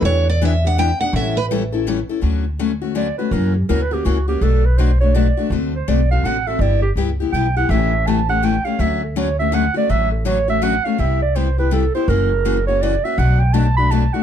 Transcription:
X:1
M:3/4
L:1/16
Q:"Swing" 1/4=164
K:D
V:1 name="Steel-string acoustic guitar"
c2 d2 e2 f2 g2 f2 | e2 B2 z8 | z12 | z12 |
z12 | z12 | z12 | z12 |
z12 | z12 | z12 | z12 |
z12 |]
V:2 name="Clarinet"
z12 | z12 | z8 d2 B2 | ^A2 G2 (3A2 B2 G2 F2 G2 |
A2 B2 =c2 ^c2 d4 | z2 =c2 d2 =f2 ^f2 e2 | d2 G2 z4 g2 f2 | e4 a2 f2 g2 =f2 |
e2 A2 c2 e2 f2 d2 | e2 A2 c2 e2 f2 =f2 | e2 d2 =c2 B2 A2 c2 | ^A6 c2 d2 e2 |
f2 g2 a2 b2 a2 f2 |]
V:3 name="Steel-string acoustic guitar"
[E,B,DG]2 z2 [E,B,DG] z [B,DG]2 [E,B,DG] z [B,DG]2 | [E,G,CEA]2 z2 [E,G,CEA] z [CEA]2 [E,G,CEA] z [CEA]2 | [D,F,A,CF]2 z2 [D,F,A,CF] z [A,CF]2 [D,F,A,CF] z [A,CF]2 | [C,E,^A,CF]2 z2 [C,E,A,CF] z [A,CF]2 [C,E,A,CF] z [A,CF]2 |
[B,,F,A,DF]2 z2 [B,,F,A,DF] z [A,DF]2 [B,,F,A,DF] z [A,DF]2 | [D,A,=CFA]2 z2 [D,A,CFA] z [CFA]2 [D,A,CFA] z [CFA]2 | [G,B,EG]2 z2 [G,B,EG] z [B,EG]2 [G,B,EG] z [B,EG]2 | [C,E,A,CG]2 z2 [C,E,A,CG] z [A,CG]2 [C,E,A,CG] z [A,CG]2 |
[D,F,A,CF]2 z2 [D,F,A,CF] z [A,CF]2 [D,F,A,CF] z [A,CF]2 | [D,F,A,CF]2 z2 [D,F,A,CF] z [A,CF]2 [D,F,A,CF] z [A,CF]2 | [=C,G,B,EG]2 z2 [C,G,B,EG] z [B,EG]2 [C,G,B,EG] z [B,EG]2 | [C,E,^A,CF]2 z2 [C,E,A,CF] z [A,CF]2 [C,E,A,CF] z [A,CF]2 |
[B,,F,A,DF]2 z2 [B,,F,A,DF] z [A,DF]2 [B,,F,A,DF] z [A,DF]2 |]
V:4 name="Upright bass" clef=bass
E,,12 | A,,,12 | D,,12 | F,,4 D,,4 C,,4 |
B,,,12 | D,,4 B,,,4 A,,,4 | G,,,4 C,,4 B,,,4 | A,,,12 |
D,,12 | A,,,12 | =C,,12 | F,,,12 |
B,,,12 |]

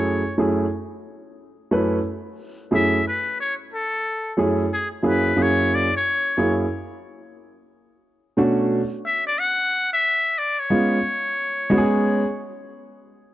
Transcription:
X:1
M:4/4
L:1/16
Q:"Swing 16ths" 1/4=90
K:F#m
V:1 name="Muted trumpet"
c2 z12 z2 | e2 B2 c2 A4 z2 G2 B2 | c2 d c4 z8 z | z6 e d f3 e3 d c- |
c8- c3 z4 z |]
V:2 name="Upright piano"
[F,,A,CEG]2 [F,,A,CEG]2 z6 [F,,A,CEB]2 z4 | [F,,A,CEG]2 z8 [F,,A,CEG]2 z2 [F,,^A,CEG]2 | [F,,^A,CEG]2 z4 [F,,A,CEG]2 z8 | z2 [B,,A,CDF]2 z12 |
[G,B,C^E]2 z4 [G,B,CFG]2 z8 |]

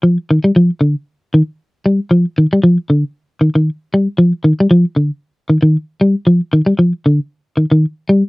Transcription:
X:1
M:4/4
L:1/16
Q:"Swing 16ths" 1/4=116
K:Eblyd
V:1 name="Clean electric guitar" clef=bass
F,2 E, G, F,2 D,2 z2 E, z3 G,2 | F,2 E, G, F,2 D,2 z2 E, E,2 z G,2 | F,2 E, G, F,2 D,2 z2 E, E,2 z G,2 | F,2 E, G, F,2 D,2 z2 E, E,2 z G,2 |]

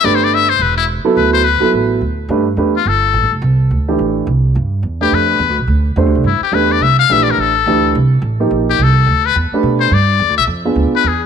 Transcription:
X:1
M:4/4
L:1/8
Q:"Swing" 1/4=212
K:Gmix
V:1 name="Muted trumpet"
(3d c d e c B E z2 | B c B2 z4 | z3 F A3 z | z8 |
z3 G B3 z | z4 E G B d | e f (3e d _B A4 | z4 z G A2- |
A B z3 c d2- | d e z3 B ^G z |]
V:2 name="Grand piano"
[A,DGB]3 z4 [^F,B,EA]- | [^F,B,EA]2 z [F,B,EA]3 z2 | [A,DGB] z [A,DGB] z4 z | z3 [E,A,DG]3 z2 |
z3 [A,DGB]3 z2 | z2 [A,DGc]2 z2 [A,DGB]2 | z2 [E,A,DG]3 z [E,A,DG]2 | z3 [F,_B,_EG]3 z2 |
z3 [A,DGB]3 z2 | z3 [B,DF^G]3 z2 |]
V:3 name="Upright bass" clef=bass
G,,,4 E,,,3 z | D,,3 z A,,,2 D,,2 | G,,2 E,,2 G,,,2 (3A,,, G,,, F,,, | C,,2 D,,2 A,,,2 C,,2 |
G,,2 E,,2 F,,2 (3E,, D,, B,,, | D,,2 (3E,, D,, C,, G,, z E,,2 | C,,2 _B,,,2 A,,,2 D,,2 | C,,2 A,,,2 _B,,,2 C,,2 |
D,,2 E,, z B,,2 G,,2 | (3E,, D,, B,,, F,,2 D,, z E,,2 |]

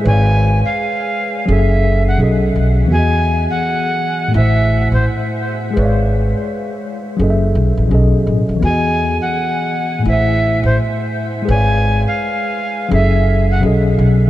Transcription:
X:1
M:4/4
L:1/16
Q:"Swing 16ths" 1/4=84
K:E
V:1 name="Flute"
g3 ^e4- e =e3 f z4 | g3 f4- f e3 =c z4 | z16 | g3 f4- f e3 =c z4 |
g3 ^e4- e =e3 f z4 |]
V:2 name="Tine electric piano"
[G,GBc=d^e]8 [F,CGA=e]4 [B,,F,CGA^d]4 | [E,B,FGd]8 [A,,A,E=ce]8 | [G,GBc=d^e]8 [F,CGA^d=e]4 [B,,F,CGAd]4 | [E,B,FGd]8 [A,,A,E=ce]8 |
[G,GBc=d^e]8 [F,CGA=e]4 [B,,F,CGA^d]4 |]
V:3 name="Upright bass" clef=bass
G,,,3 z4 z F,,,4 B,,,2 B,,,2 | E,,3 z4 z A,,,3 A,,, z4 | G,,,3 z4 z F,,,2 B,,, A,,, B,,, z A,,, B,,, | E,,3 z4 z A,,,3 A,,, z4 |
G,,,3 z4 z F,,,4 B,,,2 B,,,2 |]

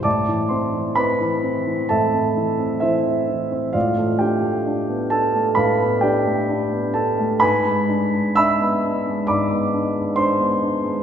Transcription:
X:1
M:4/4
L:1/16
Q:1/4=66
K:Am
V:1 name="Grand piano"
[dad']2 [cc']2 [Bb]4 [Aea]4 [Ece]4 | [Fdf]2 [Gg]4 [Aa]2 [Bfb]2 [Gdg]4 [Aa]2 | [B^gb]4 [ebe']4 [dbd']4 [cc']4 |]
V:2 name="Grand piano"
A,, E, C E, C E, C E, A,, C E, C E, C E, C | A,, A, D A, D B, D A, A,, B, D A, D B, D A, | ^G,, ^G, D G, D B, D G, G,, B, D G, D B, D G, |]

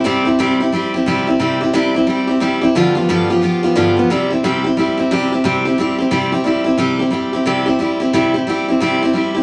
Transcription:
X:1
M:4/4
L:1/8
Q:"Swing" 1/4=178
K:C
V:1 name="Steel-string acoustic guitar"
[C,G,CEG] [CEG] [C,G,CEG] [CEG] [G,CEG] [CEG] [C,G,CEG] [CEG] | [C,G,CEG] [CEG] [C,G,CEG] [CEG] [G,CEG] [CEG] [C,G,CEG] [CEG] | [G,,D,F,B,FG] [F,B,FG] [G,,D,F,B,FG] [F,B,FG] [F,B,FG] [F,B,FG] [G,,D,F,B,FG] [F,B,FG] | [C,G,CEG] [CEG] [C,G,CEG] [CEG] [G,CEG] [CEG] [C,G,CEG] [CEG] |
[C,G,CEG] [CEG] [G,CEG] [CEG] [C,G,CEG] [CEG] [G,CEG] [CEG] | [C,G,CEG] [CEG] [G,CEG] [CEG] [C,G,CEG] [CEG] [G,CEG] [CEG] | [C,G,CEG] [CEG] [G,CEG] [CEG] [C,G,CEG] [CEG] [G,CEG] [CEG] |]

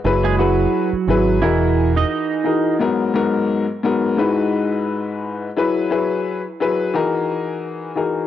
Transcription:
X:1
M:4/4
L:1/16
Q:"Swing 16ths" 1/4=87
K:Elyd
V:1 name="Upright piano"
[F,EGB]2 [F,EGB]2 z2 [F,EGB]2 [E,FGAd]6 [E,DFGA]2 | [G,,F,B,A]2 [G,,F,B,A]2 z2 [G,,F,B,A]2 [G,,G,DEFB]8 | [F,EGB]2 [F,EGB]2 z2 [F,EGB]2 [E,DFGA]6 [E,DFGA]2 |]
V:2 name="Clean electric guitar"
z [G,G] [F,F]6 [E,E]3 [Dd]4- [Dd] | z16 | z16 |]
V:3 name="Fingered electric bass" clef=bass
F,,,4 z2 G,,,2 E,,,4 z4 | z16 | z16 |]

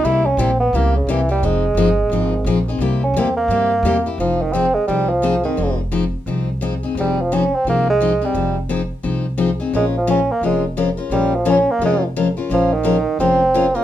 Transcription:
X:1
M:4/4
L:1/16
Q:"Swing" 1/4=173
K:Fm
V:1 name="Steel-string acoustic guitar"
[C,G,B,=EG]2 z2 [C,G,B,EG] z3 [C,G,B,EG]2 z2 [C,G,B,EG] z [B,EG]2 | [F,CEA]2 z2 [F,CEA] z3 [F,CEA]2 z2 [F,CEA] z [CEA]2 | [C,G,B,=EG]2 z2 [C,G,B,EG] z3 [C,G,B,EG]2 z2 [C,G,B,EG] z [B,EG]2 | [F,CEA]2 z2 [F,CEA] z3 [F,CEA]2 z2 [F,CEA] z [CEA]2 |
[F,CEA]2 z2 [F,CEA] z3 [F,CEA]2 z2 [F,CEA] z [CEA]2 | [F,CEA]2 z2 [F,CEA] z3 [F,CEA]2 z2 [F,CEA] z [CEA]2 | [F,CEA]2 z2 [F,CEA] z3 [F,CEA]2 z2 [F,CEA] z [CEA]2 | [F,A,DFB]2 z2 [F,A,DFB] z3 [F,A,DFB]2 z2 [F,A,DFB] z [DFB]2 |
[F,A,DFB]2 z2 [F,A,DFB] z3 [F,A,DFB]2 z2 [F,A,DFB] z [DFB]2 | [F,A,DFB]2 z2 [F,A,DFB] z3 [F,A,DFB]2 z2 [F,A,DFB] z [DFB]2 |]
V:2 name="Bassoon" clef=bass
=E2 D2 C2 =B,2 _B,2 D,2 =E,2 G,2 | A,12 z4 | z2 D2 C2 B,8- B, z | F,2 E,2 C2 A,2 G,2 F,4 E,2- |
E,2 z12 z2 | G,2 F,2 D2 C2 B,2 A,4 G,2- | G,2 z12 z2 | A,2 F,2 D2 B,2 A,2 z6 |
G,2 F,2 D2 B,2 A,2 z6 | F,2 E,6 C6 B,2 |]
V:3 name="Upright bass" clef=bass
C,,4 B,,,4 D,,4 C,,4 | F,,,4 G,,,4 A,,,4 B,,,4 | C,,4 =E,,4 G,,4 E,,4 | F,,,8 C,,8 |
F,,,8 C,,8 | F,,,8 C,,8 | F,,,8 C,,8 | B,,,8 F,,,8 |
B,,,8 F,,,8 | B,,,8 F,,,8 |]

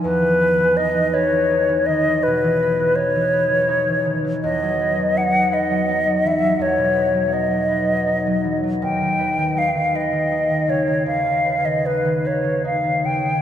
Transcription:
X:1
M:12/8
L:1/16
Q:3/8=54
K:D#phr
V:1 name="Flute"
B4 d2 c4 d2 B4 c8 | d4 f2 d4 e2 c4 d6- d z | =g4 ^e2 d4 c2 e3 d B2 c2 e2 g2 |]
V:2 name="Harp" clef=bass
[E,,D] E, B E, D E, B E, D E, D, E, B,, E, B E, D E, B E, D E, D, E, | E,, F, B F, D F, B F, D F, E, F, E,, B,, B F, D F, B F, D F, E, F, | D,, D, B D, D D, B D, D D, C, D, D,, C, B D, D D, B D, D D, C, D, |]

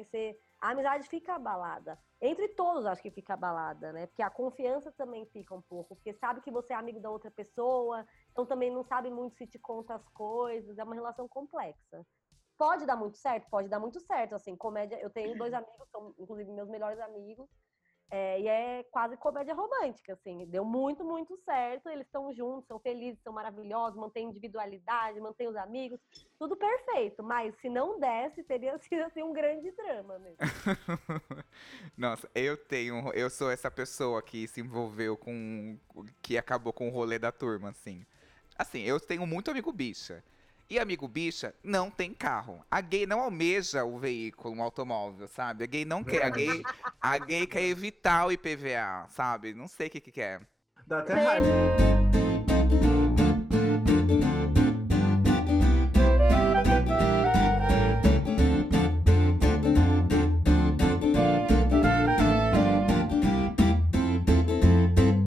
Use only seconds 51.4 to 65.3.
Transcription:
X:1
M:4/4
L:1/16
Q:"Swing" 1/4=173
K:Bblyd
V:1 name="Clarinet"
c6 z8 z2 | z16 | z16 | z4 c2 d2 e2 g2 g2 e2- |
e2 ^f4 g6 z4 | z16 | z16 | d4 z2 e2 f2 g2 e4 |
d4 z12 | z16 |]
V:2 name="Violin"
_E6 z8 z2 | z16 | z16 | z4 E2 F2 G2 =B2 B2 G2- |
G2 B4 B6 z4 | z16 | z16 | F4 z2 G2 A2 B2 A4 |
F4 z12 | z16 |]
V:3 name="Steel-string acoustic guitar"
[F,C_EA]2 z2 [F,CEA] z3 [F,CEA]2 z2 [F,CEA] z [CEA]2 | [D,F,B,DA]2 z2 [D,F,B,DA] z3 [D,F,B,DA]2 z2 [D,F,B,DA] z [B,DA]2 | [D,F,CDA]2 z2 [D,F,CDA] z3 [D,F,=B,DG]2 z2 [D,F,B,DG] z [B,DG]2 | [C,G,=B,EG]2 z2 [C,G,B,EG] z3 [C,G,B,EG]2 z2 [C,G,B,EG] z [B,EG]2 |
[E,B,DG]2 z2 [E,B,DG] z3 [^C,E,A,^CG]2 z2 [C,E,A,CG] z [A,CG]2 | [D,F,CDA]2 z2 [D,F,CDA] z3 [D,F,CDA]2 z2 [D,F,CDA] z [CDA]2 | [D,F,CDA]2 z2 [D,F,CDA] z3 [D,F,CDA]2 z2 [D,F,CDA] z [CDA]2 | [D,F,B,DA]2 z2 [D,F,B,DA] z [B,DA]2 [D,F,B,DA]2 z2 [D,F,B,DA] z3 |
[D,F,B,DG]2 z2 [D,F,B,DG] z [B,DG]2 [C,G,B,EG]2 z2 [C,G,B,EG] z3 | [F,CEA]2 z2 [F,CEA] z [CEA]2 [F,CEA]2 z2 [F,CEA] z3 |]
V:4 name="Steel-string acoustic guitar"
[F,C_EA]2 z2 [F,CEA] z3 [F,CEA]2 z2 [F,CEA] z3 | [D,F,B,DA]2 z2 [D,F,B,DA] z3 [D,F,B,DA]2 z2 [D,F,B,DA] z3 | [D,F,CDA]2 z2 [D,F,CDA] z3 [D,F,=B,DG]2 z2 [D,F,B,DG] z3 | [C,G,=B,EG]2 z2 [C,G,B,EG] z3 [C,G,B,EG]2 z2 [C,G,B,EG] z3 |
[E,G,DEB]2 z2 [E,G,DEB] z3 [E,G,^CEA]2 z2 [E,G,CEA] z3 | [D,F,CDA]2 z2 [D,F,CDA] z3 [D,F,CDA]2 z2 [D,F,CDA] z3 | [D,F,CDA]2 z2 [D,F,CDA] z3 [D,F,CDA]2 z2 [D,F,CDA] z3 | [D,F,B,DA]2 z2 [D,F,B,DA] z3 [D,F,B,DA]2 z2 [D,F,B,DA] z3 |
[D,F,B,DG]2 z2 [D,F,B,DG] z3 [C,G,B,EG]2 z2 [C,G,B,EG] z3 | [F,CEA]2 z2 [F,CEA] z3 [F,CEA]2 z2 [F,CEA] z3 |]
V:5 name="Upright bass" clef=bass
F,,,4 G,,,4 A,,,4 C,,4 | B,,,4 D,,2 z2 A,,4 F,,4 | D,,4 A,,4 G,,4 E,,4 | C,,4 =B,,,4 G,,,4 B,,,4 |
B,,,4 G,,,4 A,,,4 ^C,,2 z2 | D,,2 z2 E,,4 F,,4 D,,4 | F,,4 E,,4 D,,4 F,,2 z2 | B,,,4 =B,,,4 _B,,,4 A,,,4 |
G,,,4 D,,2 z2 C,,2 z2 E,,4 | F,,4 E,,4 F,,4 G,,4 |]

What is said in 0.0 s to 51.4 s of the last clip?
você, a amizade fica abalada. Entre todos, acho que fica abalada, né? Porque a confiança também fica um pouco. Porque sabe que você é amigo da outra pessoa, então também não sabe muito se te conta as coisas. É uma relação complexa. Pode dar muito certo? Pode dar muito certo. Assim, comédia. Eu tenho dois amigos, são inclusive meus melhores amigos. É, e é quase comédia romântica, assim. Deu muito, muito certo. Eles estão juntos, são felizes, são maravilhosos, mantêm individualidade, mantêm os amigos. Tudo perfeito. Mas se não desse, teria sido assim, um grande drama mesmo. Nossa, eu tenho. Eu sou essa pessoa que se envolveu com. que acabou com o rolê da turma, assim. Assim, eu tenho muito amigo bicha. E amigo bicha não tem carro. A gay não almeja o veículo, um automóvel, sabe? A gay não quer. A gay, a gay quer evitar o IPVA, sabe? Não sei o que que quer. Dá até